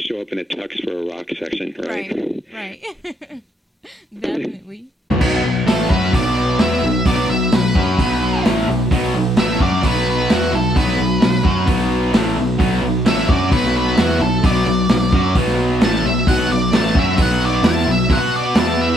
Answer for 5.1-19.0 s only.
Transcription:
5.10 floor tom
5.19 B1 B2 F#3 B3, kick, crash
5.43 B1 B2 F#3
5.66 A1 A2 E3 A3 A4, snare, open hi-hat
5.89 F#2 F#3 C#4 F#4 B4, kick
6.12 B1 B2 F#3 B3 D5, kick, open hi-hat
6.59 E2 E3 B3 E4 E5, snare, open hi-hat
6.82 B1 B2 F#3
7.05 B1 B2 F#3 B3 D5, kick, open hi-hat
7.29 B1 B2 F#3 E5
7.52 B1 B2 F#3 B4, snare, open hi-hat
7.75 F#2 F#3 C#4 F#4, kick
7.98 B1 B2 F#3 B3, kick, open hi-hat
8.45 A1 A2 E3 A3, snare, open hi-hat
8.68 B1 B2 F#3
8.91 B1 B2 F#3 B3, kick, open hi-hat
9.14 B1 B2 F#3
9.37 A1 A2 E3 A3 E5, snare, open hi-hat
9.60 F#2 F#3 C#4 F#4 D5, kick
9.83 B1 B2 F#3 B3 B4, kick, open hi-hat
10.10 B4
10.30 E2 E3 B3 E4 F#4, snare, open hi-hat
10.52 B1 B2 F#3 A4
10.75 B1 B2 F#3 B3 B4, kick, open hi-hat
10.99 B1 B2 F#3
11.21 B1 B2 F#3, snare, open hi-hat
11.44 F#2 F#3 C#4 F#4, kick
11.66 B1 B2 F#3 B3, kick, open hi-hat
12.12 A1 A2 E3 A3, snare, open hi-hat
12.37 B1 B2 F#3
12.59 B1 B2 F#3 B3, kick, open hi-hat
12.82 B1 B2 F#3
13.05 A1 A2 E3 A3 E5, snare, open hi-hat
13.28 F#2 F#3 C#4 F#4 D5, kick
13.50 B1 B2 F#3 B3 B4, kick, open hi-hat
13.65 snare
13.77 B4
13.96 E2 E3 B3 E4 F#4, snare, open hi-hat
14.20 B1 B2 F#3 A4
14.43 B1 B2 F#3 B3 D5, kick, open hi-hat
14.66 B1 B2 F#3
14.89 B1 B2 F#3, snare, open hi-hat
15.12 F#2 F#3 C#4 F#4, kick
15.35 B1 B2 F#3 B3, kick, open hi-hat
15.47 snare
15.81 A1 A2 E3 A3 A5, snare, open hi-hat
16.03 B1 B2 F#3 E5
16.27 B1 B2 F#3 B3 F#5, kick, open hi-hat
16.48 B1 B2 F#3 D5
16.71 A1 A2 E3 A3, snare, open hi-hat
16.76 A5
16.95 F#2 F#3 C#4 F#4 E5, kick
17.17 B1 B2 F#3 B3, kick, open hi-hat
17.22 F#5
17.46 D5
17.63 E2 E3 B3 E4, snare, open hi-hat
17.69 A5
17.86 B1 B2 F#3
17.91 E5
18.09 B2 B3 F#4 B4 F#5, kick, open hi-hat
18.36 D5
18.55 E2 E3 B3 E4, snare, open hi-hat
18.59 A5
18.82 E5

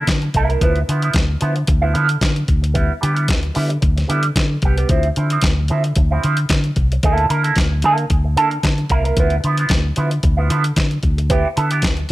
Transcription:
0.07 D3, muted clean electric guitar stroke, kick, snare, clap, closed hi-hat
0.22 muted clean electric guitar stroke, closed hi-hat
0.34 C2 A#3 E4 A#4, kick, closed hi-hat
0.49 A#3 E4 A#4, closed hi-hat
0.61 D2 F3 B3 E4, kick, closed hi-hat
0.76 closed hi-hat
0.89 D3 F3 B3 E4, closed hi-hat
1.02 F3 B3 E4, closed hi-hat
1.14 D2, kick, snare, clap, closed hi-hat
1.29 muted clean electric guitar stroke
1.41 D3 F3 B3 E4, closed hi-hat
1.55 muted clean electric guitar stroke, closed hi-hat
1.67 D2, muted clean electric guitar stroke, kick, closed hi-hat
1.82 F3 B3 E4
1.94 D3 F3 B3 E4, closed hi-hat
2.08 muted clean electric guitar stroke, closed hi-hat
2.21 D3, muted clean electric guitar stroke, kick, snare, clap, closed hi-hat
2.36 muted clean electric guitar stroke, closed hi-hat
2.48 D2, kick, closed hi-hat
2.62 muted clean electric guitar stroke, closed hi-hat
2.74 G3 B3 E4, kick, closed hi-hat
3.01 D3 G3 B3 G4, closed hi-hat
3.14 G3 B3 E4, closed hi-hat
3.28 D2, kick, snare, clap, closed hi-hat
3.43 muted clean electric guitar stroke, closed hi-hat
3.54 D3 G3 B3 E4, open hi-hat
3.70 muted clean electric guitar stroke, closed hi-hat
3.81 D2, muted clean electric guitar stroke, kick, closed hi-hat
3.97 muted clean electric guitar stroke, snare, closed hi-hat
4.08 D3 G3 B3 E4, closed hi-hat
4.23 muted clean electric guitar stroke, closed hi-hat
4.36 D3, muted clean electric guitar stroke, kick, snare, clap, closed hi-hat
4.51 muted clean electric guitar stroke
4.62 C2 G3 B3 G4, kick, closed hi-hat
4.78 G3 B3 G4, closed hi-hat
4.89 D2 F3 C4 E4, kick, closed hi-hat
5.03 closed hi-hat
5.16 D3 F3 C4 E4, closed hi-hat
5.30 F3 C4 E4, closed hi-hat
5.41 D2, kick, snare, clap, closed hi-hat
5.58 muted clean electric guitar stroke
5.68 D3 F3 C4 E4, closed hi-hat
5.84 muted clean electric guitar stroke, closed hi-hat
5.96 D2, muted clean electric guitar stroke, kick, closed hi-hat
6.11 F3 C4 E4
6.24 D3 F3 C4 E4, closed hi-hat
6.37 muted clean electric guitar stroke, closed hi-hat
6.49 D3, muted clean electric guitar stroke, kick, snare, clap, closed hi-hat
6.64 muted clean electric guitar stroke, closed hi-hat
6.76 C2, kick, closed hi-hat
6.92 muted clean electric guitar stroke, closed hi-hat
7.03 D2 A#3 E4 A4, kick, closed hi-hat
7.18 closed hi-hat
7.29 D3 A#3 E4 A#4, closed hi-hat
7.44 A#3 E4 A4, closed hi-hat
7.56 D2, kick, snare, clap, closed hi-hat
7.72 muted clean electric guitar stroke
7.82 D3 A#3 E4 A4, closed hi-hat
7.98 muted clean electric guitar stroke, closed hi-hat
8.10 D2, kick, closed hi-hat
8.24 muted clean electric guitar stroke
8.36 D3 A#3 E4 A4, closed hi-hat
8.50 muted clean electric guitar stroke, closed hi-hat
8.63 D3, muted clean electric guitar stroke, kick, snare, clap, closed hi-hat
8.78 muted clean electric guitar stroke, closed hi-hat
8.90 C2 A#3 E4 A#4, kick, closed hi-hat
9.04 A#3 E4 A#4, closed hi-hat
9.17 D2 F3 B3 E4, kick, closed hi-hat
9.30 closed hi-hat
9.44 D3 F3 B3 E4, closed hi-hat
9.57 F3 B3 E4, closed hi-hat
9.69 D2, kick, snare, clap, closed hi-hat
9.85 muted clean electric guitar stroke
9.96 D3 F3 B3 E4, closed hi-hat
10.11 muted clean electric guitar stroke, closed hi-hat
10.23 D2, muted clean electric guitar stroke, kick, closed hi-hat
10.37 F3 B3 E4
10.50 D3 F3 B3 E4, closed hi-hat
10.64 muted clean electric guitar stroke, closed hi-hat
10.76 D3, muted clean electric guitar stroke, kick, snare, clap, closed hi-hat
10.91 muted clean electric guitar stroke, closed hi-hat
11.03 D2, kick, closed hi-hat
11.18 muted clean electric guitar stroke, closed hi-hat
11.30 B3 E4 G4, kick, closed hi-hat
11.56 D3 B3 E4 A4, closed hi-hat
11.71 B3 E4 G4, closed hi-hat
11.82 D2, kick, snare, clap, closed hi-hat
11.97 muted clean electric guitar stroke, closed hi-hat

